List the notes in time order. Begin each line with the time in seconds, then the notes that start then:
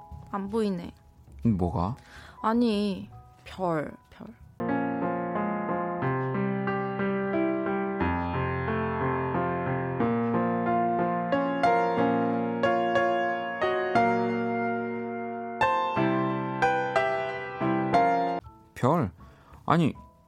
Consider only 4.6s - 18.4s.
Already playing: A#2 F3
4.69 C#4
5.02 F3
5.35 G#3
5.69 F3
6.02 C3
6.34 G3
6.67 G4
6.99 G3
7.33 E4
7.66 G3
8.00 F2
8.34 C3
8.68 A3
9.01 C3
9.34 F3
9.66 C3
10.00 A#2
10.34 F3
10.66 F4
10.99 F3
11.32 C#4 C#5
11.63 F3 A#4 F5
11.97 A#2 F3 C#4
12.63 F4 C#5
12.95 F4 C#5
13.62 F#4 D#5
13.95 A#2 F#3 A#3 A#4 F5
15.61 C5 A5
15.96 C3 G3 E4
16.62 B4 G5
16.96 G4 E5
17.60 C3 G3 E4
17.93 F3 C#4 F4 A#4 F5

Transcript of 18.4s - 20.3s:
별 아니